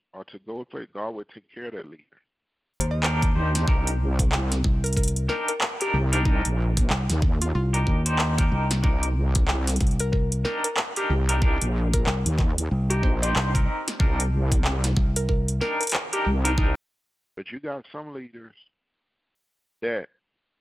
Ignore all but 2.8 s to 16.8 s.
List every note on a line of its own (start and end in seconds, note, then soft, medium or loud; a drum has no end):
2.80 3.33 D#2 medium
2.80 closed hi-hat medium
2.91 3.55 D#5 medium
3.03 3.32 D4 loud
3.03 3.32 D#4 medium
3.03 3.32 G4 medium
3.03 3.32 A#4 loud
3.03 clap loud
3.22 kick loud
3.22 closed hi-hat soft
3.35 3.66 D#2 loud
3.35 3.65 D4 medium
3.35 3.65 D#4 medium
3.35 3.65 G4 medium
3.35 3.65 C5 medium
3.55 snare medium
3.55 closed hi-hat medium
3.67 4.62 C2 loud
3.67 3.90 D4 medium
3.67 3.90 D#4 medium
3.67 3.90 G4 medium
3.67 3.90 A#4 medium
3.67 kick loud
3.87 closed hi-hat medium
4.19 kick loud
4.19 closed hi-hat medium
4.32 clap loud
4.52 snare soft
4.52 closed hi-hat medium
4.64 5.27 C2 loud
4.64 kick loud
4.84 4.92 A#4 medium
4.84 closed hi-hat soft
4.86 closed hi-hat soft
4.93 5.09 A#4 medium
4.93 kick medium
4.93 closed hi-hat soft
4.97 closed hi-hat soft
5.03 closed hi-hat medium
5.08 closed hi-hat medium
5.16 closed hi-hat soft
5.28 5.51 D4 medium
5.28 5.51 D#4 medium
5.28 5.51 G4 medium
5.28 5.51 A#4 medium
5.28 5.42 A#4 medium
5.28 snare soft
5.48 5.57 A#4 medium
5.48 closed hi-hat medium
5.61 clap loud
5.80 5.97 D4 medium
5.80 5.97 D#4 medium
5.80 5.97 G4 medium
5.80 5.89 G4 medium
5.80 5.97 A#4 medium
5.80 closed hi-hat soft
5.93 6.42 C2 medium
5.93 6.06 G4 medium
6.12 6.24 D4 medium
6.12 6.24 D#4 medium
6.12 6.22 D#4 medium
6.12 6.24 G4 medium
6.12 6.24 A#4 loud
6.12 closed hi-hat medium
6.25 6.47 D4 loud
6.25 6.47 D#4 medium
6.25 6.38 D#4 medium
6.25 6.47 A#4 loud
6.25 kick loud
6.45 6.88 A#1 loud
6.45 closed hi-hat medium
6.77 kick loud
6.77 closed hi-hat medium
6.90 7.07 C2 loud
6.90 clap loud
7.10 7.53 D#2 loud
7.10 snare soft
7.10 closed hi-hat soft
7.22 kick loud
7.42 7.52 F4 medium
7.42 closed hi-hat medium
7.55 7.85 C2 loud
7.55 8.07 F4 medium
7.73 8.01 D4 medium
7.73 8.01 D#4 medium
7.73 8.02 G4 medium
7.73 8.02 A#4 medium
7.73 closed hi-hat soft
7.87 8.49 D#2 medium
7.87 kick medium
8.06 8.33 D4 medium
8.06 8.33 D#4 medium
8.06 8.33 G4 medium
8.06 8.33 C5 loud
8.06 closed hi-hat medium
8.19 clap loud
8.38 8.69 D4 medium
8.38 8.69 D#4 medium
8.38 8.69 G4 medium
8.38 8.69 A#4 medium
8.38 kick loud
8.38 closed hi-hat soft
8.52 8.82 C2 loud
8.71 snare medium
8.71 closed hi-hat medium
8.83 9.78 C2 medium
8.83 9.05 D4 medium
8.83 9.05 D#4 medium
8.83 9.05 G4 medium
8.83 9.05 A#4 medium
8.83 kick loud
9.03 closed hi-hat medium
9.35 kick loud
9.35 closed hi-hat medium
9.48 clap loud
9.67 snare soft
9.67 closed hi-hat soft
9.69 closed hi-hat soft
9.76 closed hi-hat soft
9.80 10.43 C2 loud
9.80 kick loud
9.80 closed hi-hat soft
9.87 closed hi-hat soft
9.91 closed hi-hat soft
10.00 10.08 A#4 medium
10.00 closed hi-hat medium
10.12 10.25 A#4 medium
10.12 kick medium
10.32 closed hi-hat soft
10.45 10.67 D4 medium
10.45 10.67 D#4 medium
10.45 10.67 G4 medium
10.45 10.67 A#4 medium
10.45 10.57 A#4 medium
10.45 snare soft
10.64 10.73 A#4 medium
10.64 closed hi-hat medium
10.77 clap loud
10.96 11.13 D4 medium
10.96 11.13 D#4 medium
10.96 11.13 G4 medium
10.96 11.05 G4 medium
10.96 11.13 A#4 loud
10.96 closed hi-hat soft
11.09 11.58 C2 medium
11.09 11.22 G4 medium
11.29 11.40 D4 medium
11.29 11.40 D#4 medium
11.29 11.40 G4 medium
11.29 11.40 A#4 loud
11.29 closed hi-hat medium
11.41 11.64 D4 loud
11.41 11.64 D#4 medium
11.41 11.64 G4 medium
11.41 11.64 A#4 medium
11.41 kick loud
11.61 12.04 A#1 loud
11.61 closed hi-hat medium
11.94 12.02 A#4 medium
11.94 kick loud
11.94 closed hi-hat medium
12.06 12.23 C2 loud
12.06 12.19 A#4 medium
12.06 clap loud
12.26 12.69 D#2 loud
12.26 closed hi-hat medium
12.39 kick loud
12.39 clap soft
12.58 closed hi-hat medium
12.71 13.01 C2 medium
12.90 13.18 D4 medium
12.90 13.18 D#4 medium
12.90 13.18 G4 medium
12.90 13.00 G4 medium
12.90 13.18 A#4 medium
12.90 closed hi-hat soft
13.03 13.33 A#1 medium
13.03 13.19 C5 medium
13.03 kick medium
13.22 13.49 D4 medium
13.22 13.49 D#4 medium
13.22 13.49 G4 medium
13.22 13.49 C5 loud
13.22 13.87 D#5 loud
13.22 closed hi-hat medium
13.36 13.66 C2 loud
13.36 clap loud
13.55 13.85 C4 medium
13.55 13.85 D#4 medium
13.55 13.85 G4 medium
13.55 13.85 A#4 medium
13.55 kick loud
13.55 closed hi-hat soft
13.88 snare medium
13.88 closed hi-hat medium
13.99 14.95 C2 medium
13.99 14.22 D4 medium
13.99 14.22 D#4 medium
13.99 14.22 G4 medium
13.99 14.22 A#4 medium
13.99 kick loud
14.20 closed hi-hat medium
14.52 kick loud
14.52 closed hi-hat medium
14.64 clap loud
14.84 snare soft
14.84 closed hi-hat medium
14.97 15.59 C2 loud
14.97 kick loud
15.16 15.24 A#4 medium
15.16 closed hi-hat medium
15.29 15.41 A#4 medium
15.29 kick medium
15.48 closed hi-hat soft
15.61 15.83 D4 medium
15.61 15.83 D#4 medium
15.61 15.83 G4 medium
15.61 15.83 A#4 medium
15.61 15.74 A#4 medium
15.61 snare soft
15.80 15.89 A#4 medium
15.80 closed hi-hat soft
15.83 closed hi-hat soft
15.87 closed hi-hat medium
15.89 closed hi-hat medium
15.91 clap loud
15.91 closed hi-hat medium
16.12 16.29 D4 medium
16.12 16.29 D#4 medium
16.12 16.29 G4 medium
16.12 16.21 G4 medium
16.12 16.29 A#4 loud
16.12 closed hi-hat soft
16.25 16.74 C2 medium
16.25 16.38 G4 medium
16.45 16.56 D4 loud
16.45 16.53 D#4 loud
16.45 16.56 D#4 loud
16.45 16.56 G4 medium
16.45 16.56 A#4 loud
16.45 closed hi-hat medium
16.57 16.76 D4 loud
16.57 16.76 D#4 medium
16.57 16.70 D#4 medium
16.57 16.76 G4 medium
16.57 16.76 A#4 loud
16.57 kick loud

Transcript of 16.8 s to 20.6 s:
But you got some leaders that